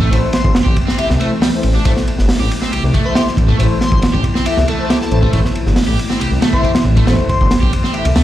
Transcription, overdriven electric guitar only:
0.00 A3
0.11 A3
0.65 G4
0.87 C4
0.98 G4
1.20 A3
1.41 G3
1.75 D4
1.85 A3
2.40 G4
2.61 C4
2.72 G4
2.94 A3
3.15 G4
3.48 A3
3.59 A3
4.14 G4
4.35 C4
4.46 G4
4.68 A3
4.90 G4
5.22 A3
5.33 A3
5.88 G4
6.09 C4
6.20 G4
6.41 A3
6.63 G4
6.97 A3
7.07 A3
7.61 G4
7.83 C4
7.93 G4
8.15 A3

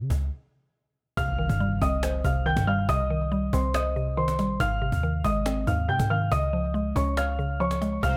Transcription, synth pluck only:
1.17 C3
1.38 D#3
1.60 G3
1.81 C4
2.03 C5
2.25 C3
2.46 D#3
2.67 G3
2.89 C3
3.10 D#3
3.32 G3
3.53 C4
3.75 C5
3.96 C3
4.17 D#3
4.39 G3
4.60 G#2
4.82 C3
5.03 D#3
5.24 G#3
5.46 C4
5.67 G#2
5.88 C3
6.10 D#3
6.31 C#3
6.53 F3
6.74 G#3
6.96 C#4
7.17 C#5
7.39 C#3
7.60 F3
7.82 G#3
8.03 C3

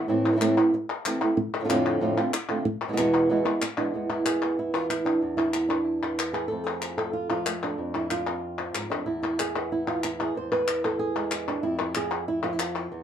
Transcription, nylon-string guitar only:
0.08 A2 E3 A3 C4 E4
0.32 E3 A3 C4 E4
0.36 E3 A3 C4 E4
0.41 A2 E3 A3 C4 E4
0.57 A3 C4 E4
0.74 muted nylon-string guitar stroke
1.06 E3 A3 C4 E4
1.21 A3 C4 E4
1.37 muted nylon-string guitar stroke
1.60 A2 D3 A3 C4 F4
1.64 A2 D3 A3 C4 F4
1.69 F2 A2 D3 A3 C4 F4
2.01 F2 A2 D3 A3 C4 F4
2.17 D3 A3 C4 F4
2.33 muted nylon-string guitar stroke
2.49 D3 A3 C4 F4
2.65 muted nylon-string guitar stroke
2.88 B2 E3 G#3 B3 E4
2.93 B2 E3 G#3 B3 E4
2.97 E2 B2 E3 G#3 B3 E4
3.29 E2 B2 E3 G#3 B3 E4
3.45 E3 G#3 B3 E4
3.62 muted nylon-string guitar stroke
3.78 E3 G#3 B3 D4 E4
3.93 E2 E3 G#3 B3 E4
4.10 E4
4.26 G#4
4.43 B3
4.59 E4
4.74 E3 F4
4.90 E4
5.05 D4
5.21 E2 E4
5.37 E4
5.55 B3
5.68 D4
5.84 E4
6.02 E3
6.33 G#4
6.48 F2 F3 A3 A4
6.52 C4
6.64 G#4
6.98 A4
7.13 F4
7.30 F3 F4
7.47 A3
7.63 D4
7.78 F2
7.95 E4
8.12 F4
8.28 C4
8.60 F3
8.75 G#2
8.90 F2 D4
9.06 E2 E4
9.23 E4
9.40 G#4
9.55 B3
9.72 E4
9.87 E3 F4
10.04 E4
10.21 G#4
10.35 E2 C5
10.52 B4
10.68 E4
10.85 A4
10.99 G#4
11.15 G#3
11.33 E4
11.48 D4
11.63 F2 E4
11.80 E4
11.97 G#4
12.28 E4
12.43 F3 F4
12.53 E4
12.59 F4
12.75 E4
12.92 E2 B3

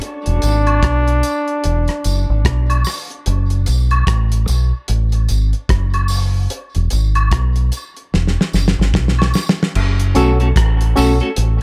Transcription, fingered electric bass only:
0.27 E1
0.43 G#1
0.83 B1
1.65 E1
2.05 F#1
2.30 G#1
2.46 B1
3.27 F#1
3.68 B1
4.07 A1
4.49 B1
4.89 A1
5.30 G#1
5.70 F#1
6.76 E1
6.92 G#1
7.32 B1
8.14 E1
8.54 F#1
8.79 G#1
8.94 B1
9.76 F#1
10.16 B1
10.56 A1
10.98 B1
11.38 A1

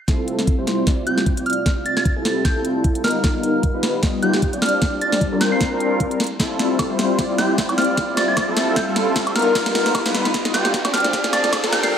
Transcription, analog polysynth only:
0.08 G3 C4 E4 F4 A4
0.58 G3 C4 E4 F4 C5
0.87 G3 C4 E4 F4 D5
1.06 G3 C4 E4 F4 G4
1.37 G3 C4 E4 F4 D5
2.16 G3 C4 E4 F4 A4
2.56 G3 C4 E4 F4 A4
3.04 G3 B3 D#4 F4 A#4
3.24 G3 B3 D#4 F4 A#4
3.74 G3 B3 D#4 F4 B4
4.03 G3 B3 D#4 F4 D#5
4.22 G3 B3 D#4 F4 G4
4.53 G3 C4 D4 F4 D5
5.32 G3 C4 D4 F4 A#4
5.72 G3 C4 D4 F4 A#4
6.40 G3 C4 E4 F4 A4
6.90 G3 C4 E4 F4 C5
7.18 G3 C4 E4 F4 D5
7.38 G3 C4 E4 F4 G4
7.69 G3 C4 E4 F4 D5
8.48 G3 C4 E4 F4 A4
8.87 G3 C4 E4 F4 A4
9.35 G3 B3 D#4 F4 A#4
9.55 G3 B3 D#4 F4 A#4
10.05 G3 B3 D#4 F4 B4
10.34 G3 B3 D#4 F4 D#5
10.54 G3 B3 D#4 F4 G4
10.84 G3 C4 D4 F4 D5
11.64 G3 C4 D4 F4 A#4

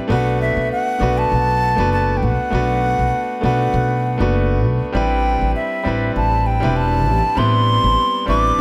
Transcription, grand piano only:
Already playing: G3 C4 D4 E4 B4
0.08 A3 B3 D4 F#4
0.12 B4
0.99 A3 B3 D4 F#4
1.03 B4
1.76 A3 B3 D4 F#4
1.80 B4
2.50 A3 B3 D4 F#4
2.55 B4
3.41 A3 B3 D4 F#4
3.45 B4
4.18 A3 B3 D4 F#4 B4
4.92 G3 C4 D4 E4
4.97 B4
5.83 G3 C4 D4 E4 B4
6.60 G3 C4 D4 E4
6.64 B4
7.35 G3 B3 C4 D4 E4
8.26 G3 C4 D4 E4
8.30 B4

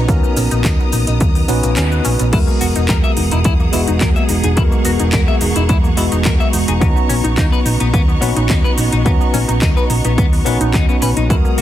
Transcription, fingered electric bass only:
0.09 D#2
0.37 A#1
0.52 A#1
0.65 D#2
0.93 A#1
1.08 A#1
1.21 D#2
1.49 A#1
1.64 A#1
1.77 D#2
2.05 A#1
2.20 A#1
2.33 E2
2.62 E1
2.76 E1
2.89 E2
3.17 E1
3.32 E1
3.45 E2
3.73 E1
3.88 E1
4.01 E2
4.29 E1
4.44 E1
4.57 E2
4.85 E1
5.00 E1
5.13 E2
5.41 E1
5.56 E1
5.69 E2
5.97 E1
6.12 E1
6.25 E2
6.53 E1
6.68 E1
6.82 D#2
7.09 A#1
7.24 A#1
7.38 D#2
7.66 A#1
7.81 A#1
7.94 D#2
8.22 A#1
8.36 A#1
8.50 D#2
8.78 A#1
8.93 A#1
9.06 D#2
9.34 A#1
9.49 A#1
9.62 D#2
9.90 A#1
10.05 A#1
10.18 D#2
10.46 A#1
10.61 A#1
10.74 D#2
11.02 A#1
11.17 A#1
11.30 E2

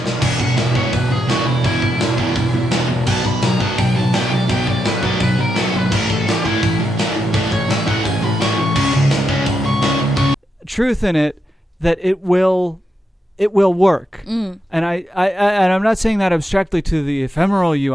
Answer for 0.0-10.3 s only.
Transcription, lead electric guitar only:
0.22 G#5
0.40 F#5
0.58 E5
0.76 C#5
0.93 B4
1.12 G#4
1.30 F#4
1.48 E4
1.66 E4
3.07 A5
3.27 B5
3.45 A#5
3.61 A5
3.79 G5
3.96 A5
4.14 G5
4.33 D5
4.51 G5
4.69 D5
4.87 B4
5.03 D5
5.23 B4
5.41 A#4
5.59 A4
5.77 B4
5.94 A#4
6.12 A4
6.30 G4
6.47 E4
7.53 C#5
7.70 E5
7.87 F#5
8.04 G#5
8.23 B5
8.41 C#6
8.60 C#6
9.66 C#6
10.17 C#6

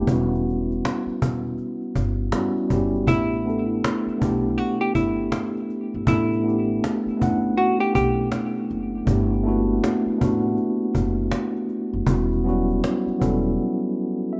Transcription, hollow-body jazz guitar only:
3.08 E4
4.58 F#4
4.81 G4
4.95 E4
6.08 E4
7.57 F#4
7.80 G4
7.95 G4

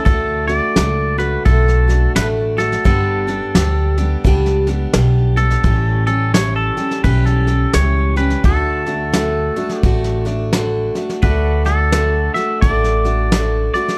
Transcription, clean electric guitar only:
0.05 A4
0.48 D5
1.19 B4
1.45 A4
2.16 B4
2.58 A4
2.86 A4
5.37 A4
6.07 A4
6.34 C#5
6.56 A4
7.04 B4
7.26 A4
7.75 C#5
8.17 B4
8.45 A4
9.78 G4
11.23 B4
11.66 A4
12.34 E5
12.61 D5
13.74 D5

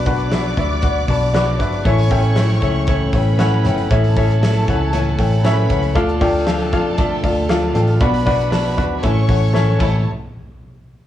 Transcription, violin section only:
Already playing: D5 D6
1.85 C#5 C#6
3.14 B4 B5
3.90 A4 A5
5.43 B4 B5
5.95 A4 A5
8.01 B4 B5
9.04 C#5 C#6
9.79 E4 C#5 A5

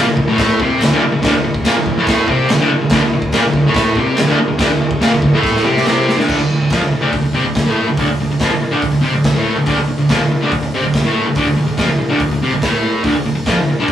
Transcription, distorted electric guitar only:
0.06 D2
0.17 D2
0.28 A2 A3
0.60 C3 C4
0.81 D2
0.92 D2 D3
1.03 muted distorted electric guitar stroke
1.12 D2
1.22 D2 D3
1.35 D2
1.44 D2
1.64 A#2 A#3
1.76 D2
1.88 D2
1.98 A2 A3
2.28 C3 C4
2.50 D2
2.59 D2 D3
2.70 muted distorted electric guitar stroke
2.82 D2
2.91 D2 D3
3.02 D2
3.13 D2
3.33 A#2 A#3
3.46 D2
3.56 D2
3.66 A2 A3
3.97 C3 C4
4.17 D2
4.27 D2 D3
4.40 muted distorted electric guitar stroke
4.48 D2
4.58 D2 D3
4.69 D2
4.81 D2
5.01 A#2 A#3
5.11 D2
5.23 D2
5.34 A2 A3
5.65 C3 C4
5.87 C3 C4
6.17 D2 D3
6.28 D2 D3
6.39 D2
6.50 D2
6.61 D2
6.71 F2 F3
6.83 D2
6.92 muted distorted electric guitar stroke
7.01 D2 D3
7.12 D2
7.23 D2
7.34 C3 C4
7.43 D2
7.56 D2
7.67 A2 A3
7.88 D2
7.98 D2 D3
8.10 D2
8.20 D2
8.31 D2
8.40 F2 F3
8.51 D2
8.61 muted distorted electric guitar stroke
8.71 D2 D3
8.83 D2
8.92 D2
9.01 C3 C4
9.14 D2
9.24 D2
9.34 A2 A3
9.57 D2
9.66 D2 D3
9.78 D2
9.88 D2
9.98 D2
10.09 F2 F3
10.20 D2
10.32 muted distorted electric guitar stroke
10.41 D2 D3
10.52 D2
10.63 D2
10.74 C3 C4
10.83 D2
10.95 D2
11.04 A2 A3
11.27 D2
11.37 D2 D3
11.47 D2
11.57 D2
11.67 D2
11.77 F2 F3
11.88 D2
11.98 muted distorted electric guitar stroke
12.09 D2 D3
12.21 D2
12.31 D2
12.42 C3 C4
12.54 D2
12.63 A2 A3
13.04 D2 D3
13.16 D2
13.26 D2
13.35 D2
13.46 F2 F3
13.58 D2
13.70 muted distorted electric guitar stroke
13.79 D2 D3

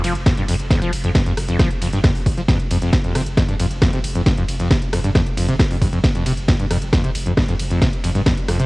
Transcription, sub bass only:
0.04 F1
0.15 F1
0.37 F1
0.48 F1
0.60 F1
0.82 F1
0.93 F1
1.04 F1
1.26 F1
1.37 F1
1.48 F1
1.71 F1
1.82 F1
1.93 F1
2.15 F1
2.26 F1
2.37 F1
2.60 F1
2.71 F1
2.82 F1
3.04 F1
3.15 F1
3.26 F1
3.48 F1
3.60 F1
3.71 F1
3.93 F1
4.04 F1
4.15 F1
4.37 F1
4.48 F1
4.60 F1
4.82 F1
4.93 F1
5.04 F1
5.26 F1
5.37 F1
5.48 F1
5.71 F1
5.82 F1
5.93 F1
6.15 F1
6.26 F1
6.37 F1
6.60 F1
6.71 F1
6.82 F1
7.04 F1
7.15 F1
7.26 F1
7.48 F1
7.60 F1
7.71 F1
7.93 F1
8.04 F1
8.15 F1
8.37 F1
8.49 F1
8.60 F1

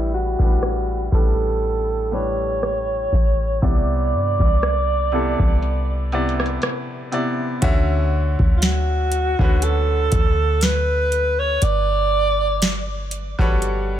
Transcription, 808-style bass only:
Already playing: A1
0.39 A1
1.12 A1
3.13 A1
3.62 C2
4.13 G2
4.40 C2
5.39 C2
7.62 D2
8.39 D2
9.39 D2
10.12 D2
11.62 G1
13.39 G1

